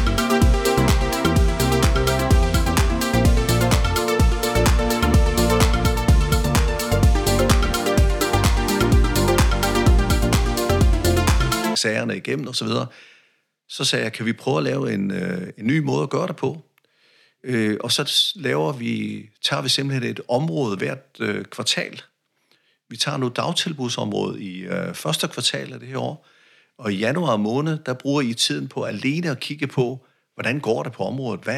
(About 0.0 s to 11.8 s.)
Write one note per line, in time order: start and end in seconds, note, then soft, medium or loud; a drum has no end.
0.00 0.15 A#3 medium
0.00 3.21 C4 medium
0.00 0.15 E4 medium
0.00 0.15 G4 medium
0.00 3.21 G4 medium
0.00 3.21 A#4 medium
0.00 0.15 C5 medium
0.00 3.21 E5 medium
0.06 0.16 G1 loud
0.06 0.11 E4 medium
0.06 closed hi-hat soft
0.06 high woodblock medium
0.18 0.26 A#3 medium
0.18 0.26 E4 medium
0.18 0.24 G4 loud
0.18 0.26 G4 medium
0.18 0.26 C5 medium
0.18 open hi-hat loud
0.18 cabasa medium
0.18 high woodblock medium
0.30 0.38 A#3 medium
0.30 0.38 E4 medium
0.30 0.36 G4 loud
0.30 0.38 G4 medium
0.30 0.38 C5 medium
0.30 closed hi-hat medium
0.30 cabasa soft
0.41 0.52 C2 loud
0.41 0.54 A#3 medium
0.41 0.54 E4 medium
0.41 0.46 E4 medium
0.41 0.55 G4 medium
0.41 0.55 C5 medium
0.41 kick loud
0.41 closed hi-hat medium
0.41 ride medium
0.41 cabasa soft
0.54 0.60 G4 loud
0.54 closed hi-hat soft
0.65 0.74 A#3 medium
0.65 0.74 E4 medium
0.65 0.74 G4 medium
0.65 0.72 G4 loud
0.65 0.74 C5 medium
0.65 open hi-hat loud
0.65 cabasa medium
0.77 1.09 C2 loud
0.77 0.90 A#3 medium
0.77 0.82 E4 medium
0.77 0.90 E4 medium
0.77 0.90 G4 medium
0.77 0.90 C5 loud
0.77 closed hi-hat soft
0.77 cabasa soft
0.89 0.95 G4 loud
0.89 kick loud
0.89 clap loud
0.89 closed hi-hat medium
0.89 ride medium
0.89 cabasa soft
1.01 1.22 A#3 loud
1.01 1.22 E4 medium
1.01 1.22 G4 medium
1.01 1.07 G4 loud
1.01 1.22 C5 loud
1.01 closed hi-hat soft
1.12 1.17 E4 medium
1.12 open hi-hat loud
1.12 cabasa medium
1.25 1.56 E2 medium
1.25 1.32 A#3 medium
1.25 1.32 E4 medium
1.25 1.31 G4 loud
1.25 1.32 G4 medium
1.25 1.32 C5 loud
1.25 closed hi-hat medium
1.25 cabasa soft
1.25 high woodblock medium
1.36 1.49 A#3 medium
1.36 1.49 E4 medium
1.36 1.43 G4 loud
1.36 kick loud
1.36 closed hi-hat medium
1.36 ride medium
1.36 cabasa soft
1.48 1.52 E4 medium
1.48 closed hi-hat soft
1.60 1.92 C2 medium
1.60 1.68 A#3 medium
1.60 1.68 E4 medium
1.60 1.66 G4 loud
1.60 1.68 G4 medium
1.60 1.68 C5 loud
1.60 open hi-hat loud
1.60 cabasa medium
1.72 1.81 A#3 medium
1.72 1.81 E4 medium
1.72 1.78 G4 loud
1.72 1.81 G4 medium
1.72 1.81 A#4 loud
1.72 closed hi-hat medium
1.72 cabasa soft
1.83 2.04 A#3 medium
1.83 1.88 E4 medium
1.83 2.04 E4 medium
1.83 2.04 G4 medium
1.83 2.04 C5 medium
1.83 kick loud
1.83 clap loud
1.83 closed hi-hat medium
1.83 ride medium
1.83 cabasa soft
1.95 2.27 C2 medium
1.95 2.02 G4 loud
1.95 closed hi-hat soft
1.95 high woodblock medium
2.07 2.15 A#3 medium
2.07 2.15 E4 medium
2.07 2.13 G4 loud
2.07 2.15 G4 medium
2.07 2.15 C5 medium
2.07 open hi-hat loud
2.07 cabasa medium
2.07 high woodblock medium
2.19 2.27 A#3 medium
2.19 2.23 E4 medium
2.19 2.27 E4 medium
2.19 2.27 G4 medium
2.19 2.27 C5 medium
2.19 closed hi-hat medium
2.19 cabasa soft
2.31 2.63 E2 loud
2.31 2.44 A#3 medium
2.31 2.44 E4 medium
2.31 2.37 G4 loud
2.31 2.44 G4 medium
2.31 2.44 C5 medium
2.31 kick loud
2.31 closed hi-hat soft
2.31 ride medium
2.31 cabasa soft
2.43 2.49 G4 loud
2.43 closed hi-hat soft
2.54 2.64 A#3 medium
2.54 2.59 E4 medium
2.54 2.64 E4 medium
2.54 2.64 G4 medium
2.54 2.64 C5 medium
2.54 kick medium
2.54 open hi-hat loud
2.54 cabasa medium
2.54 high woodblock medium
2.66 2.98 E2 medium
2.66 2.79 A#3 medium
2.66 2.79 E4 medium
2.66 2.72 G4 loud
2.66 2.79 G4 medium
2.66 2.79 C5 loud
2.66 closed hi-hat medium
2.66 cabasa soft
2.78 2.84 G4 loud
2.78 kick loud
2.78 clap loud
2.78 closed hi-hat medium
2.78 ride medium
2.78 cabasa soft
2.90 3.11 A#3 loud
2.90 2.94 E4 medium
2.90 3.11 E4 medium
2.90 3.11 G4 medium
2.90 3.11 C5 loud
2.90 closed hi-hat soft
3.01 3.08 G4 loud
3.01 open hi-hat loud
3.01 cabasa medium
3.13 3.45 A#1 medium
3.13 3.21 A#3 medium
3.13 3.21 E4 medium
3.13 3.20 G4 loud
3.13 3.21 G4 medium
3.13 3.21 C5 loud
3.13 closed hi-hat medium
3.13 cabasa soft
3.25 6.99 A#3 medium
3.25 3.38 A#3 medium
3.25 3.29 F4 medium
3.25 11.75 F4 medium
3.25 3.38 F4 medium
3.25 6.99 A4 medium
3.25 3.38 A4 medium
3.25 6.99 D5 medium
3.25 3.38 D5 loud
3.25 kick loud
3.25 closed hi-hat medium
3.25 ride medium
3.25 cabasa soft
3.37 3.43 A4 loud
3.37 closed hi-hat soft
3.49 3.81 A#1 loud
3.49 3.57 A#3 medium
3.49 3.57 F4 medium
3.49 3.55 A4 loud
3.49 3.57 A4 medium
3.49 3.57 D5 loud
3.49 open hi-hat loud
3.49 cabasa medium
3.61 3.70 A#3 medium
3.61 3.65 F4 medium
3.61 3.70 F4 medium
3.61 3.70 A4 medium
3.61 3.70 C5 loud
3.61 closed hi-hat medium
3.61 cabasa soft
3.72 3.79 A4 loud
3.72 kick loud
3.72 clap loud
3.72 closed hi-hat medium
3.72 ride medium
3.72 cabasa soft
3.84 3.94 F1 loud
3.84 3.91 A4 loud
3.84 closed hi-hat soft
3.84 high woodblock medium
3.96 4.04 A#3 medium
3.96 4.00 F4 medium
3.96 4.04 F4 medium
3.96 4.04 A4 medium
3.96 4.04 D5 medium
3.96 open hi-hat loud
3.96 cabasa medium
3.96 high woodblock medium
4.08 4.16 A#3 medium
4.08 4.16 F4 medium
4.08 4.14 A4 loud
4.08 4.16 A4 medium
4.08 4.16 D5 medium
4.08 closed hi-hat medium
4.08 cabasa medium
4.19 4.29 A#1 loud
4.19 4.32 A#3 medium
4.19 4.26 A4 loud
4.19 4.32 A4 medium
4.19 4.32 D5 medium
4.19 kick loud
4.19 closed hi-hat medium
4.19 ride medium
4.19 cabasa soft
4.32 4.36 F4 medium
4.32 closed hi-hat soft
4.43 4.52 A#3 medium
4.43 4.52 F4 medium
4.43 4.50 A4 loud
4.43 4.52 A4 medium
4.43 4.52 D5 medium
4.43 open hi-hat medium
4.43 cabasa medium
4.55 4.87 A#1 medium
4.55 4.68 A#3 medium
4.55 4.68 F4 medium
4.55 4.61 A4 loud
4.55 4.68 A4 medium
4.55 4.68 D5 loud
4.55 closed hi-hat medium
4.55 cabasa soft
4.67 4.71 F4 medium
4.67 kick loud
4.67 clap loud
4.67 closed hi-hat medium
4.67 ride medium
4.67 cabasa soft
4.79 5.00 A#3 loud
4.79 5.00 F4 medium
4.79 4.85 A4 loud
4.79 5.00 A4 medium
4.79 5.00 D5 loud
4.79 closed hi-hat soft
4.90 4.97 A4 loud
4.90 open hi-hat loud
4.90 cabasa medium
5.02 5.34 D2 loud
5.02 5.10 A#3 medium
5.02 5.07 F4 medium
5.02 5.10 F4 medium
5.02 5.10 A4 medium
5.02 5.10 D5 loud
5.02 closed hi-hat medium
5.02 cabasa soft
5.02 high woodblock medium
5.14 5.27 A#3 medium
5.14 5.27 F4 medium
5.14 5.21 A4 loud
5.14 5.27 A4 medium
5.14 5.27 D5 loud
5.14 kick loud
5.14 closed hi-hat medium
5.14 ride medium
5.14 cabasa soft
5.26 5.32 A4 loud
5.26 closed hi-hat soft
5.38 5.70 A#1 medium
5.38 5.46 A#3 medium
5.38 5.46 F4 medium
5.38 5.42 F4 medium
5.38 5.46 A4 medium
5.38 5.46 D5 loud
5.38 open hi-hat loud
5.38 cabasa medium
5.50 5.58 A#3 medium
5.50 5.58 F4 medium
5.50 5.58 A4 medium
5.50 5.56 A4 loud
5.50 5.58 C5 loud
5.50 closed hi-hat medium
5.50 cabasa soft
5.61 5.82 A#3 medium
5.61 5.68 A4 loud
5.61 5.82 D5 medium
5.61 kick loud
5.61 clap loud
5.61 closed hi-hat medium
5.61 ride medium
5.61 cabasa soft
5.73 6.05 A#1 medium
5.73 5.78 F4 medium
5.73 closed hi-hat soft
5.73 high woodblock medium
5.85 5.93 A#3 medium
5.85 5.93 F4 medium
5.85 5.93 A4 medium
5.85 5.91 A4 loud
5.85 5.93 D5 medium
5.85 kick medium
5.85 open hi-hat loud
5.85 cabasa medium
5.85 high woodblock medium
5.97 6.05 A#3 medium
5.97 6.05 F4 medium
5.97 6.03 A4 loud
5.97 6.05 A4 medium
5.97 6.05 D5 medium
5.97 closed hi-hat medium
5.97 cabasa medium
6.08 6.41 D2 loud
6.08 6.21 A#3 medium
6.08 6.13 F4 medium
6.08 6.21 F4 medium
6.08 6.21 A4 medium
6.08 6.21 D5 medium
6.08 kick loud
6.08 closed hi-hat medium
6.08 ride medium
6.08 cabasa soft
6.21 6.27 A4 loud
6.21 closed hi-hat soft
6.32 6.41 A#3 medium
6.32 6.41 F4 medium
6.32 6.35 A4 medium
6.32 6.41 A4 medium
6.32 6.41 D5 medium
6.32 kick medium
6.32 open hi-hat loud
6.32 cabasa medium
6.32 high woodblock medium
6.44 6.76 D2 medium
6.44 6.57 A#3 medium
6.44 6.57 F4 medium
6.44 6.57 A4 medium
6.44 6.57 D5 loud
6.44 6.48 A5 medium
6.44 closed hi-hat medium
6.44 cabasa soft
6.56 6.62 A#4 medium
6.56 kick loud
6.56 clap loud
6.56 closed hi-hat medium
6.56 ride medium
6.56 cabasa soft
6.68 6.89 A#3 loud
6.68 6.89 F4 medium
6.68 6.89 A4 medium
6.68 6.89 D5 loud
6.68 6.70 A5 medium
6.68 closed hi-hat soft
6.79 6.84 A4 medium
6.79 open hi-hat loud
6.79 cabasa medium
6.91 7.23 G1 medium
6.91 6.99 A#3 loud
6.91 6.99 F4 medium
6.91 6.99 A4 medium
6.91 6.99 D5 loud
6.91 6.94 F5 medium
6.91 closed hi-hat medium
6.91 cabasa soft
7.03 10.77 G3 medium
7.03 7.16 A#3 medium
7.03 10.77 D4 medium
7.03 7.07 F4 medium
7.03 7.16 F4 medium
7.03 10.77 A#4 medium
7.03 kick loud
7.03 closed hi-hat medium
7.03 ride medium
7.03 cabasa soft
7.03 high woodblock soft
7.15 7.21 G4 loud
7.15 closed hi-hat soft
7.15 high conga medium
7.27 7.59 G1 loud
7.27 7.35 A#3 medium
7.27 7.35 F4 medium
7.27 7.33 G4 loud
7.27 7.35 G4 medium
7.27 7.35 D5 loud
7.27 open hi-hat loud
7.27 cabasa medium
7.39 7.48 A#3 medium
7.39 7.43 F4 medium
7.39 7.48 F4 medium
7.39 7.48 G4 medium
7.39 7.48 C5 loud
7.39 closed hi-hat medium
7.39 cabasa soft
7.39 high woodblock medium
7.50 7.57 G4 loud
7.50 kick loud
7.50 clap loud
7.50 closed hi-hat medium
7.50 ride medium
7.62 7.72 D1 loud
7.62 7.69 G4 loud
7.62 closed hi-hat soft
7.62 high woodblock medium
7.74 7.82 A#3 medium
7.74 7.82 F4 medium
7.74 7.78 F4 medium
7.74 7.82 G4 medium
7.74 7.82 D5 medium
7.74 open hi-hat loud
7.74 cabasa medium
7.74 high woodblock medium
7.86 7.94 A#3 medium
7.86 7.94 F4 medium
7.86 7.94 G4 medium
7.86 7.92 G4 loud
7.86 7.94 D5 medium
7.86 closed hi-hat medium
7.86 cabasa soft
7.86 high woodblock soft
7.97 8.07 G1 loud
7.97 8.11 A#3 medium
7.97 8.11 G4 medium
7.97 8.04 G4 loud
7.97 8.10 D5 medium
7.97 kick loud
7.97 closed hi-hat medium
7.97 ride medium
7.97 cabasa soft
8.10 8.14 F4 medium
8.10 closed hi-hat soft
8.21 8.30 A#3 medium
8.21 8.30 F4 medium
8.21 8.30 G4 medium
8.21 8.28 G4 loud
8.21 8.30 D5 medium
8.21 open hi-hat loud
8.21 high conga medium
8.21 cabasa medium
8.21 high woodblock medium
8.33 8.65 G1 loud
8.33 8.46 A#3 medium
8.33 8.46 F4 medium
8.33 8.46 G4 medium
8.33 8.40 G4 loud
8.33 8.46 D5 loud
8.33 closed hi-hat medium
8.33 cabasa soft
8.45 8.49 F4 medium
8.45 kick loud
8.45 clap loud
8.45 closed hi-hat medium
8.45 ride medium
8.45 cabasa soft
8.57 8.78 A#3 loud
8.57 8.78 F4 medium
8.57 8.78 G4 medium
8.57 8.63 G4 loud
8.57 8.78 D5 loud
8.57 closed hi-hat soft
8.68 8.75 G4 loud
8.68 open hi-hat loud
8.68 low conga medium
8.68 cabasa medium
8.68 high woodblock soft
8.81 9.12 A#1 loud
8.81 8.88 A#3 medium
8.81 8.88 F4 medium
8.81 8.85 F4 medium
8.81 8.88 G4 medium
8.81 8.88 D5 loud
8.81 closed hi-hat medium
8.81 cabasa soft
8.81 high woodblock medium
8.92 9.05 A#3 medium
8.92 9.05 F4 medium
8.92 9.05 G4 medium
8.92 8.99 G4 loud
8.92 kick loud
8.92 closed hi-hat medium
8.92 ride medium
8.92 cabasa soft
9.04 9.10 G4 loud
9.04 closed hi-hat soft
9.04 high conga medium
9.04 high woodblock medium
9.16 9.48 G1 medium
9.16 9.24 A#3 medium
9.16 9.24 F4 medium
9.16 9.20 F4 medium
9.16 9.24 G4 medium
9.16 9.24 D5 loud
9.16 open hi-hat loud
9.16 cabasa medium
9.28 9.37 A#3 medium
9.28 9.37 F4 medium
9.28 9.34 G4 loud
9.28 9.37 G4 medium
9.28 9.37 C5 loud
9.28 closed hi-hat medium
9.28 cabasa soft
9.39 9.46 G4 loud
9.39 kick loud
9.39 clap loud
9.39 closed hi-hat medium
9.39 ride medium
9.39 cabasa soft
9.51 9.83 G1 medium
9.51 9.56 F4 medium
9.51 closed hi-hat soft
9.51 high woodblock soft
9.51 high woodblock medium
9.63 9.71 A#3 medium
9.63 9.71 F4 medium
9.63 9.69 G4 loud
9.63 9.71 G4 medium
9.63 9.71 D5 medium
9.63 open hi-hat loud
9.63 cabasa medium
9.63 high woodblock medium
9.75 9.83 A#3 medium
9.75 9.83 F4 medium
9.75 9.81 G4 loud
9.75 9.83 G4 medium
9.75 9.83 D5 medium
9.75 closed hi-hat medium
9.75 cabasa soft
9.86 10.19 A#1 loud
9.86 9.99 A#3 medium
9.86 9.91 F4 medium
9.86 9.99 G4 medium
9.86 9.99 D5 medium
9.86 kick loud
9.86 closed hi-hat medium
9.86 ride medium
9.86 cabasa soft
9.86 high woodblock medium
9.99 10.05 G4 loud
9.99 closed hi-hat soft
9.99 low conga medium
10.10 10.19 A#3 medium
10.10 10.19 F4 medium
10.10 10.17 G4 loud
10.10 10.19 G4 medium
10.10 10.19 D5 medium
10.10 kick medium
10.10 open hi-hat loud
10.10 high conga medium
10.10 cabasa medium
10.10 high woodblock medium
10.22 10.54 A#1 medium
10.22 10.35 A#3 medium
10.22 10.35 F4 medium
10.22 10.26 F4 medium
10.22 10.35 G4 medium
10.22 10.35 D5 loud
10.22 closed hi-hat medium
10.22 cabasa soft
10.34 10.40 G4 loud
10.34 kick loud
10.34 clap loud
10.34 closed hi-hat medium
10.34 ride medium
10.34 cabasa soft
10.34 high woodblock soft
10.46 10.67 A#3 loud
10.46 10.67 F4 loud
10.46 10.67 G4 medium
10.46 10.52 G4 loud
10.46 10.67 D5 loud
10.46 closed hi-hat soft
10.57 10.62 F4 medium
10.57 open hi-hat loud
10.57 cabasa medium
10.69 11.01 F1 medium
10.69 10.77 A#3 medium
10.69 10.77 F4 medium
10.69 10.76 G4 loud
10.69 10.77 G4 medium
10.69 10.77 D5 loud
10.69 closed hi-hat medium
10.69 cabasa soft
10.69 high woodblock medium
10.81 10.94 A3 medium
10.81 10.94 E4 medium
10.81 11.75 E4 medium
10.81 10.87 F4 loud
10.81 10.94 F4 medium
10.81 11.75 A4 loud
10.81 10.94 C5 loud
10.81 kick loud
10.81 closed hi-hat medium
10.81 ride medium
10.81 cabasa soft
10.93 10.97 E4 medium
10.93 closed hi-hat soft
10.93 high conga medium
11.04 11.37 F1 loud
11.04 11.13 A3 loud
11.04 11.13 E4 medium
11.04 11.11 F4 loud
11.04 11.13 F4 medium
11.04 11.13 C5 loud
11.04 open hi-hat loud
11.04 cabasa medium
11.17 11.26 A3 medium
11.17 11.26 E4 medium
11.17 11.23 F4 loud
11.17 11.25 F4 medium
11.17 11.26 A4 loud
11.17 closed hi-hat medium
11.17 cabasa soft
11.17 high woodblock soft
11.28 11.49 A3 medium
11.28 11.32 E4 medium
11.28 11.49 E4 medium
11.28 11.49 F4 medium
11.28 11.49 C5 medium
11.28 kick loud
11.28 clap loud
11.28 closed hi-hat medium
11.28 ride medium
11.28 cabasa soft
11.40 11.50 C2 loud
11.40 11.46 F4 loud
11.40 closed hi-hat soft
11.40 high woodblock medium
11.52 11.60 A3 medium
11.52 11.60 E4 medium
11.52 11.58 F4 loud
11.52 11.60 F4 medium
11.52 11.60 C5 medium
11.52 open hi-hat loud
11.52 cabasa medium
11.52 high woodblock medium
11.64 11.72 A3 medium
11.64 11.68 E4 medium
11.64 11.72 E4 medium
11.64 11.72 F4 medium
11.64 11.72 C5 medium
11.64 closed hi-hat medium
11.64 cabasa soft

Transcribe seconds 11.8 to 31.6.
sagerne igennem, osv. Så, så sagde jeg, kan vi prøve at lave en, øh, en ny måde at gøre det på? Øh, og så laver vi, tager vi simpelthen et område hvert øh, kvartal. Vi tager nu dagtilbudsområdet i øh, første kvartal af det her år, og i januar måned, der bruger I tiden på alene at kigge på, hvordan går det på området, hvad